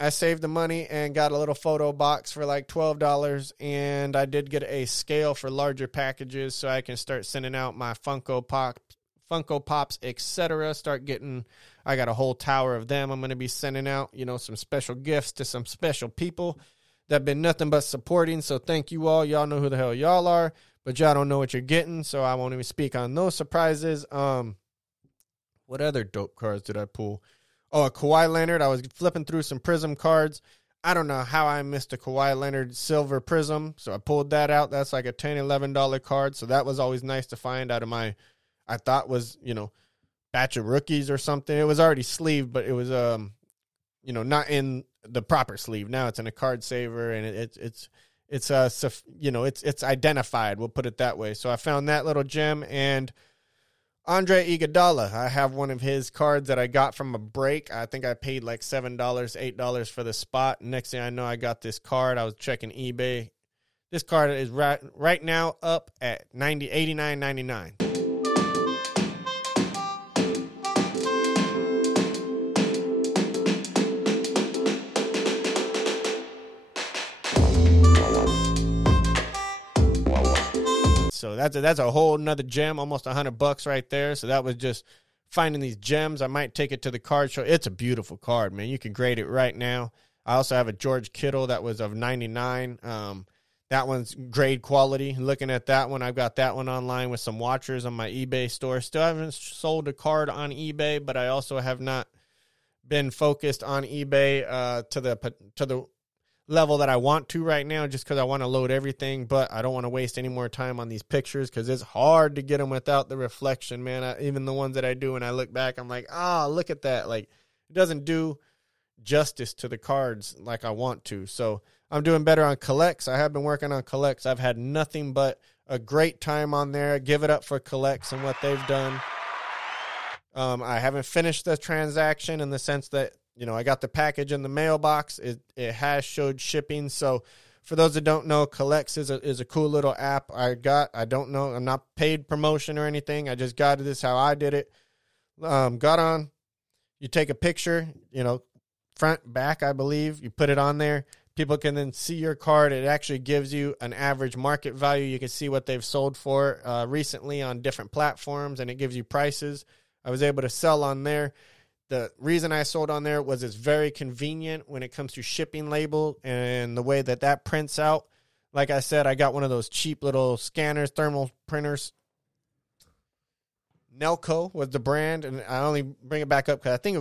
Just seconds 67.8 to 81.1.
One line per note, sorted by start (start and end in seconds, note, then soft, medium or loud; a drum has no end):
67.80 68.50 C4 medium
67.80 68.50 E4 medium
67.80 68.50 G4 medium
67.80 68.50 A4 loud
67.95 closed hi-hat soft
68.25 68.64 D5 medium
68.25 closed hi-hat soft
68.36 kick medium
68.36 snare soft
68.36 closed hi-hat medium
68.54 68.65 C4 medium
68.54 68.65 E4 medium
68.54 68.65 G4 medium
68.54 68.65 A4 loud
68.54 closed hi-hat soft
68.66 68.90 C5 medium
68.85 closed hi-hat medium
68.96 kick medium
68.96 snare soft
68.96 closed hi-hat medium
69.26 69.38 C5 medium
69.45 69.52 C5 medium
69.45 closed hi-hat medium
69.56 kick loud
69.56 snare medium
69.56 closed hi-hat medium
69.74 69.94 G4 medium
69.74 closed hi-hat soft
70.16 70.32 C4 medium
70.16 70.32 E4 medium
70.16 70.32 G4 medium
70.16 70.32 A4 loud
70.16 kick loud
70.16 snare medium
70.16 closed hi-hat medium
70.35 closed hi-hat soft
70.64 70.72 G4 medium
70.64 closed hi-hat soft
70.76 70.88 G4 medium
70.76 kick medium
70.76 snare medium
70.76 closed hi-hat medium
70.94 71.50 C4 medium
70.94 71.50 E4 medium
70.94 71.50 G4 medium
70.94 71.50 A4 medium
70.94 closed hi-hat soft
70.97 closed hi-hat soft
71.01 closed hi-hat soft
71.03 71.54 C5 medium
71.03 closed hi-hat soft
71.24 closed hi-hat medium
71.36 kick loud
71.36 snare medium
71.36 closed hi-hat medium
71.54 72.53 C4 medium
71.54 72.53 E4 medium
71.54 72.53 G4 medium
71.54 72.53 A4 loud
71.84 closed hi-hat medium
71.96 kick loud
71.96 snare medium
71.96 closed hi-hat medium
72.14 closed hi-hat soft
72.56 73.30 C4 medium
72.56 73.30 E4 medium
72.56 73.30 G4 medium
72.56 73.30 A4 medium
72.56 kick loud
72.56 snare medium
72.56 closed hi-hat medium
72.74 closed hi-hat soft
73.04 closed hi-hat soft
73.16 kick loud
73.16 snare medium
73.16 closed hi-hat medium
73.34 73.45 C4 medium
73.34 73.45 E4 medium
73.34 73.44 G4 medium
73.34 73.44 A4 medium
73.34 closed hi-hat soft
73.46 snare medium
73.65 closed hi-hat medium
73.76 74.50 C4 medium
73.76 74.50 E4 medium
73.76 74.50 G4 medium
73.76 74.50 A4 medium
73.76 kick loud
73.76 snare medium
73.76 closed hi-hat medium
74.06 snare medium
74.24 closed hi-hat medium
74.36 kick loud
74.36 snare medium
74.36 closed hi-hat medium
74.54 74.64 C4 medium
74.54 74.65 E4 medium
74.54 74.64 G4 medium
74.54 74.64 A4 loud
74.54 closed hi-hat soft
74.66 snare medium
74.96 75.54 C4 medium
74.96 75.54 E4 medium
74.96 75.54 G4 medium
74.96 75.54 A4 loud
74.96 kick loud
74.96 snare medium
74.96 closed hi-hat medium
75.14 snare medium
75.14 closed hi-hat soft
75.26 snare loud
75.44 snare medium
75.44 closed hi-hat soft
75.56 76.14 C4 medium
75.56 76.14 E4 medium
75.56 76.14 G4 medium
75.56 76.14 A4 loud
75.56 kick medium
75.56 snare loud
75.56 closed hi-hat medium
75.74 snare medium
75.74 closed hi-hat soft
75.86 snare loud
76.04 snare medium
76.04 closed hi-hat medium
76.76 snare medium
76.94 snare medium
77.24 snare medium
77.36 77.52 A1 loud
77.36 78.10 C4 medium
77.36 78.10 E4 medium
77.36 78.10 G4 medium
77.36 78.10 A4 loud
77.36 kick loud
77.36 closed hi-hat medium
77.36 crash loud
77.54 77.94 E2 loud
77.54 closed hi-hat soft
77.66 snare soft
77.84 78.24 D5 loud
77.84 closed hi-hat soft
77.96 78.24 A1 loud
77.96 clap loud
77.96 closed hi-hat medium
78.14 78.25 C4 medium
78.14 78.25 E4 medium
78.14 78.25 G4 medium
78.14 78.25 A4 loud
78.14 closed hi-hat soft
78.26 79.14 A1 loud
78.26 78.50 C5 medium
78.45 closed hi-hat medium
78.56 closed hi-hat medium
78.86 78.98 C5 medium
78.86 kick loud
79.04 79.12 C5 medium
79.04 closed hi-hat medium
79.16 clap loud
79.16 closed hi-hat medium
79.34 79.54 G4 medium
79.34 closed hi-hat soft
79.76 79.92 C4 medium
79.76 79.92 E4 medium
79.76 79.92 G4 medium
79.76 79.92 A4 loud
79.76 kick loud
79.76 closed hi-hat medium
79.95 closed hi-hat soft
80.06 80.34 C2 loud
80.16 snare soft
80.24 80.32 G4 medium
80.24 closed hi-hat soft
80.36 80.48 G4 medium
80.36 clap loud
80.36 closed hi-hat medium
80.54 81.10 C4 medium
80.54 81.10 E4 medium
80.54 81.10 G4 medium
80.54 81.10 A4 medium
80.54 closed hi-hat soft
80.66 81.10 C5 loud
80.84 kick medium
80.84 closed hi-hat medium
80.96 81.10 A1 loud
80.96 closed hi-hat medium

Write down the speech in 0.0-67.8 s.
I saved the money and got a little photo box for like $12. And I did get a scale for larger packages so I can start sending out my Funko Pop, Funko Pops, etc. Start getting, I got a whole tower of them I'm going to be sending out, you know, some special gifts to some special people that been nothing but supporting. So thank you all. Y'all know who the hell y'all are, but y'all don't know what you're getting. So I won't even speak on those surprises. Um, what other dope cards did I pull? Oh, a Kawhi Leonard. I was flipping through some Prizm cards. I don't know how I missed a Kawhi Leonard silver Prizm, so I pulled that out. That's like a 10 11 dollar card, so that was always nice to find out of my I thought was, you know, batch of rookies or something. It was already sleeved, but it was um you know, not in the proper sleeve. Now it's in a card saver and it, it's it's uh you know, it's it's identified, we'll put it that way. So I found that little gem and Andre Iguodala, I have one of his cards that I got from a break. I think I paid like seven dollars, eight dollars for the spot. Next thing I know, I got this card. I was checking eBay. This card is right right now up at 90 89.99.